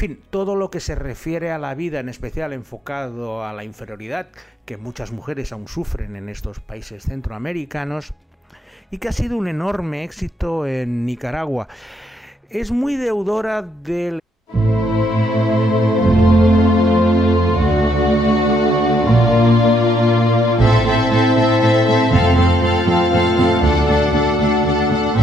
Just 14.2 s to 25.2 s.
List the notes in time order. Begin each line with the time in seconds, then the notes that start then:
14.52 A1 A2 A3 C4 E4 A4 C5
16.04 F1 F2 F4
17.57 D2 A3 D4 F#4 D5
19.09 A#1 A#2 A#3 F4
20.60 A1 A2 C4 E4 A4 E5
20.86 A2 C4 A4 E5
21.11 A2 C4 A4 E5
21.37 A2 C4 A4 E5
21.61 A2 C4 A4 E5
21.86 A2 C4 A4 E5
22.12 F1 F2 A3 C4 F4 A4 F5
22.37 F2 C4 A4 F5
22.62 F2 C4 A4 F5
22.87 F2 C4 A4 F5
23.12 F2 C4 A4 F5
23.37 F2 C4 A4 F5
23.63 D2 D4 F#4 A4 F#5
23.88 D2 D4 A4 F#5
24.13 D2 D4 A4 F#5
24.39 D2 D4 A4 F#5
24.65 D2 D4 A4 F#5
24.90 D2 D4 A4 F#5
25.16 A1 A2 C4 E4 A4 E5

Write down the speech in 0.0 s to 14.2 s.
fin, todo lo que se refiere a la vida, en especial enfocado a la inferioridad que muchas mujeres aún sufren en estos países centroamericanos y que ha sido un enorme éxito en Nicaragua. Es muy deudora del